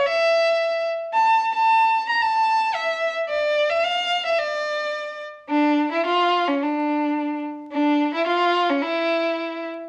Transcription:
X:1
M:2/4
L:1/16
Q:1/4=109
K:Dm
V:1 name="Violin"
e6 z2 | a3 a4 b | a4 e3 z | d3 e f3 e |
d6 z2 | D3 E F3 ^C | D6 z2 | D3 E F3 ^C |
E6 z2 |]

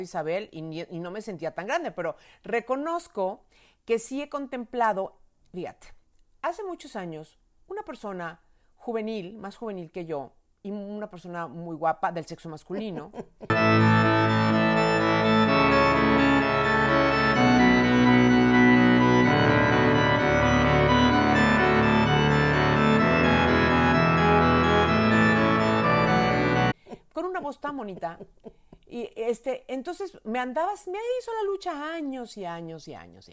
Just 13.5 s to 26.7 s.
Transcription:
X:1
M:4/4
L:1/8
Q:1/4=127
K:A
V:1 name="Pipe organ"
[A,,e] [E,a] [A,E] [E,a] [A,,e] [A,a] [E,E] [A,a] | [C,e] [Ca] [A,E] [Ca] [C,e] [A,a] [CE] [A,a] | [B,,f] [F,b] [B,F] [F,b] [B,,f] [B,b] [F,F] [B,b] | [D,,f] [D,b] [B,F] [D,b] [D,,f] [B,b] [D,F] [B,b] |
[K:Emix] [D,,f] [A,,a] [A,F] [A,,a] [D,,f] [A,a] [A,,F] [A,a] | [E,,e] [B,,g] [G,E] [B,,g] [E,,e] [G,g] [B,,E] [G,g] | [A,,e] [E,a] [CE] [E,a] [B,,d] [F,f] D [F,f] |]
V:2 name="Pipe organ" clef=bass
A,,,4 A,,,4 | C,,4 C,,4 | B,,,4 B,,,4 | D,,,4 D,,,4 |
[K:Emix] D,,,4 D,,,4 | E,,,4 E,,,4 | A,,,4 B,,,4 |]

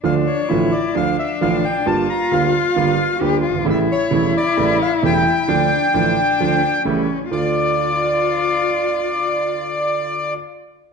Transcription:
X:1
M:4/4
L:1/16
Q:1/4=132
K:Dm
V:1 name="Bandoneon"
f2 ^c4 d2 f2 e2 f2 g2 | a2 b2 f8 z4 | e2 ^c4 d4 f2 g4- | g12 z4 |
d16- | d16 |]
V:2 name="Cello"
D4 E4 D8 | F12 G2 F2 | E16 | D4 D8 ^C4 |
F16- | F16 |]
V:3 name="Grand piano" clef=bass
[D,,D,F,A,F]2 z2 [A,,,A,,D,F,A,F]2 z2 [D,,D,F,A,F]2 z2 [A,,,A,,D,F,A,F]2 z2 | [G,,,G,,D,G,B,F]2 z2 [D,,D,G,B,F]2 z2 [G,,,G,,D,G,B,F]2 z2 [D,,D,G,B,F]2 z/2 ^F,,,/2 G,,,/2 ^G,,,/2 | [A,,,A,,^C,G,A,E]2 z2 [E,,,E,,C,G,A,E]2 z2 [A,,,A,,C,G,A,E]2 z2 [E,,,E,,C,G,A,E]2 z2 | [D,,D,F,A,F]2 z2 [A,,,A,,D,F,A,F]2 z2 [D,,D,F,A,F]2 z2 [A,,,A,,^C,G,A,E]2 z2 |
[D,,A,DF]16- | [D,,A,DF]16 |]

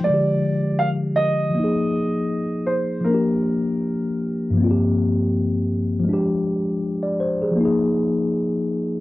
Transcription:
X:1
M:4/4
L:1/16
Q:"Swing 16ths" 1/4=80
K:Fdor
V:1 name="Upright piano"
d4 f2 e8 c2 | B12 z4 | z16 |]
V:2 name="Tine electric piano"
z16 | z16 | z4 z d c A2 z6 z |]
V:3 name="Tine electric piano"
[D,F,A,G]8 [F,B,EA]8 | [F,B,DG]8 [G,,F,B,CFG]8 | [F,A,DG]8 [F,B,EA]8 |]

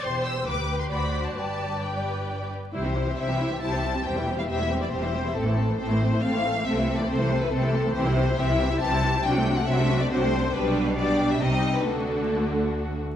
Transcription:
X:1
M:3/4
L:1/16
Q:1/4=138
K:G
V:1 name="Violin section"
c'2 e'2 d'3 c' b3 a | a4 g6 z2 | [K:C] c4 e4 a4 | g3 f e3 d c4 |
A4 c4 f4 | e3 d c3 B A4 | [K:Dmix] c4 e4 a4 | g3 f e3 d c4 |
B4 d3 e _e3 B | A8 z4 |]
V:2 name="Violin section"
[Gc]4 [GB]4 [Fc]4 | [GB]4 [GB]6 z2 | [K:C] [Ec] [Ge] [Ec] [Ge] [Ec] [Ge] [Ec] [Ge] [Ec] [Ge] [Ec] [Ge] | [Gc] [Ee] [Gc] [Ee] [Gc] [Ee] [Gc] [Ee] [Gc] [Ee] [Gc] [Ee] |
[CA] [Ec] [CA] [Ec] [CA] [Ec] [CA] [Ec] [CA] [Ec] [CA] [Ec] | [CA] [Ec] [CA] [Ec] [CA] [Ec] [CA] [Ec] [CA] [Ec] [CA] [Ec] | [K:Dmix] G [Ec] G [Ec] G [Ec] G [Ec] G [Ec] G [Ec] | [CF] [DA] [CF] [DA] [CF] [DA] [CF] [DA] [CF] [DA] [CF] [DA] |
[DG]4 [DG]4 [_EG]4 | [DF]8- [DF]2 z2 |]
V:3 name="Viola section"
c4 B4 d4 | d8- d2 z2 | [K:C] [G,E] [E,C] [G,E] [E,C] [G,E] [E,C] [G,E] [E,C] [G,E] [E,C] [G,E] [E,C] | [G,C] [E,G,] [G,C] [E,G,] [G,C] [E,G,] [G,C] [E,G,] [G,C] [E,G,] [G,C] [E,G,] |
[A,C] [E,A,] [A,C] [E,A,] [A,C] [E,A,] [A,C] [E,A,] [A,C] [E,A,] [A,C] [E,A,] | [A,C] [E,A,] [A,C] [E,A,] [A,C] [E,A,] [A,C] [E,A,] [A,C] [E,A,] [A,C] [E,A,] | [K:Dmix] [E,C] [G,E] [E,C] [G,E] [E,C] [G,E] [E,C] [G,E] [E,C] [G,E] [E,C] [G,E] | [F,D] [A,C] [F,D] [A,C] [F,D] [A,C] [F,D] [A,C] [F,D] [A,C] [F,D] [A,C] |
[G,D]4 [G,D]4 [G,C]4 | [D,A,]8- [D,A,]2 z2 |]
V:4 name="Cello section" clef=bass
E,,4 D,,4 D,,4 | G,,8- G,,2 z2 | [K:C] C,4 C,4 C,4 | E,,4 E,,4 E,,4 |
A,,4 A,,4 A,,4 | C,4 C,4 C,4 | [K:Dmix] C,4 C,4 C,4 | C,4 C,4 C,4 |
B,,8 C,4 | D,,8- D,,2 z2 |]
V:5 name="Double bass section" clef=bass
E,,,4 D,,4 D,,4 | G,,,8- G,,,2 z2 | [K:C] C,,4 C,,4 C,,4 | E,,,4 E,,,4 E,,,4 |
A,,,4 A,,,4 A,,,4 | C,,4 C,,4 C,,4 | [K:Dmix] C,,4 C,,4 C,,4 | C,,4 C,,4 C,,4 |
B,,,8 C,,4 | D,,8- D,,2 z2 |]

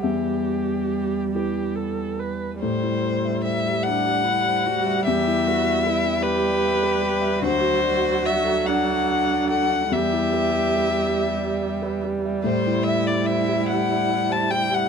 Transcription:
X:1
M:6/8
L:1/16
Q:3/8=48
K:Em
V:1 name="Violin"
z12 | c4 e2 f6 | e6 B6 | c4 e2 f4 f2 |
e8- e2 z2 | c2 e d e2 f3 a g f |]
V:2 name="Grand piano"
[E,,e]6 [EGB]6 | A,, E c e c G e d e c G, e | E,, E B e B G e d e B G e | D,, F d f d A f e f d A f |
E,, E B e B G e d e B G e | A,, E c e c G e d e c G e |]
V:3 name="Viola"
G6 G2 A2 B2 | G,12- | G,12 | F,12 |
G,12- | G,12 |]
V:4 name="Cello"
G,8- G,3 z | z6 D2 E2 F2 | G2 F2 E2 G6 | F6 D6 |
G8- G z3 | E12 |]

